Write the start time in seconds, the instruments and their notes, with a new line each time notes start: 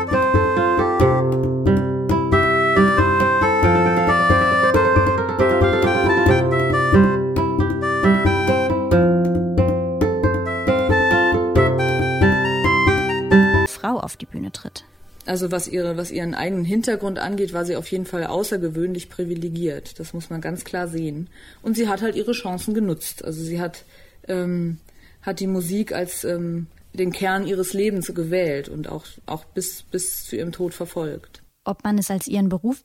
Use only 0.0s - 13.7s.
Already playing: kora F3 C4 A4 C5
0.00 djembe slap
0.08 melodica D5, djembe tone
0.13 kora C4, melodica C5
0.22 djembe slap
0.34 kora A4, djembe bass
0.44 djembe tone
0.57 kora F4
0.78 melodica G4, kora A4, djembe tone
1.00 kora C3, djembe slap, djembe bass
1.11 djembe tone
1.32 djembe slap
1.43 djembe tone
1.66 kora G3, djembe bass
1.77 djembe slap, djembe tone
2.09 kora E4, djembe slap, djembe tone
2.32 kora G4, melodica E5, djembe bass
2.43 djembe slap, djembe tone
2.66 djembe slap
2.76 kora G3, melodica D5, djembe tone
2.88 djembe slap
2.97 kora E4, melodica C5, djembe bass
3.09 djembe tone
3.20 kora C4, djembe slap
3.41 kora E4, melodica A4, djembe tone
3.63 kora F3 G5, djembe slap, djembe bass
3.75 kora A5, djembe tone
3.86 kora G5
3.97 kora F5, djembe slap
4.07 melodica D5, kora E5, djembe slap, djembe tone
4.19 kora D5, djembe slap
4.30 kora C4 C5, djembe bass
4.41 kora E5, djembe tone
4.52 kora D5
4.63 kora C5
4.74 kora A4 A#4, melodica C5, djembe slap, djembe tone
4.85 kora C5
4.96 kora D5, djembe bass
5.07 kora C5, djembe slap, djembe tone
5.18 kora A#4
5.29 kora A4
5.39 kora C4 G4, melodica E5, djembe tone
5.49 kora F4, djembe slap
5.61 kora G4, melodica F5, djembe slap, djembe bass
5.72 kora A4, djembe tone
5.82 kora F4 G4, melodica G5, djembe slap
5.95 kora F4
6.04 kora E4, djembe slap, djembe tone
6.09 melodica A5
6.17 kora F4
6.26 kora C3, melodica G5, djembe slap, djembe bass
6.51 melodica E5
6.60 djembe slap
6.70 melodica D5, djembe tone
6.92 kora G3, melodica C5, djembe bass
7.04 djembe slap, djembe tone
7.36 kora E4, djembe slap, djembe tone
7.59 kora G4, djembe bass
7.70 djembe slap, djembe tone
7.82 melodica D5
7.93 djembe slap
8.03 kora G3, melodica E5, djembe tone
8.14 djembe slap
8.25 kora E4, melodica G5, djembe bass
8.36 djembe tone
8.47 kora C4, djembe slap
8.70 kora E4, djembe tone
8.91 kora F3, djembe slap, djembe bass
9.03 djembe tone
9.25 djembe slap
9.35 djembe tone
9.57 kora C4, djembe bass
9.68 djembe slap, djembe tone
10.01 kora A4, djembe slap, djembe tone
10.23 kora C5, djembe bass
10.34 djembe slap, djembe tone
10.46 melodica E5
10.57 djembe slap
10.67 kora C4, melodica F5, djembe tone
10.79 djembe slap
10.89 kora A4, melodica A5, djembe bass
11.00 djembe tone
11.11 kora F4, djembe slap
11.32 kora A4, djembe tone
11.55 kora C3, melodica E5, djembe slap, djembe bass
11.66 djembe tone
11.79 melodica G5
11.89 djembe slap
11.99 melodica G5, djembe tone
12.21 kora G3, melodica A5, djembe bass
12.32 djembe slap, djembe tone
12.44 melodica A#5
12.64 kora E4, melodica C6, djembe slap, djembe tone
12.86 kora G4, melodica G5, djembe bass
12.98 djembe slap, djembe tone
13.09 melodica A#5
13.20 djembe slap
13.31 kora G3, melodica A5, djembe tone
13.43 djembe slap
13.54 kora E4, djembe bass